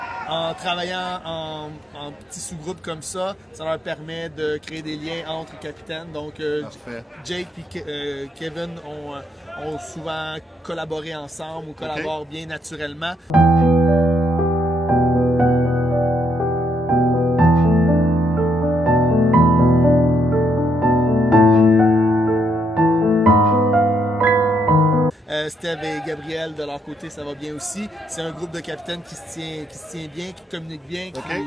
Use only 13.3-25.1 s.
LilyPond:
<<
  \new Staff \with { instrumentName = "Grand piano" } { \time 4/4 \key b \minor \tempo 4 = 61 << { g''4 r2. | r2 b''4 r4 | a''4 r4 b''4 <b'' gis''' b'''>4 | } \\ { r8 d''8 g'8 g''8 fis''8 d''8 g'8 g''8 | a''8 d''8 a'8 a''4 d''8 a'8 a''8 | r8 fis''8 a'8 a''8 r8 eis''8 b'8 b''8 | } >> }
  \new Staff \with { instrumentName = "Grand piano" } { \time 4/4 \key b \minor e,16 b8 r8. b,16 b16 b,16 b8 r8. b,16 b16 | e,16 a16 d'8 r16 d'16 b,16 a16 e,16 b,16 d'8 r16 d'16 b,16 a16 | a,16 a8 r8. e16 a16 gis,16 b8 r8. dis16 b16 | }
>>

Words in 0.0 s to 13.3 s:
en travaillant en, en petits sous-groupes comme ça, ça leur permet de créer des liens entre capitaines. Donc, euh. Jake et Kevin ont, euh, ont souvent collaboré ensemble ou collaborent bien naturellement.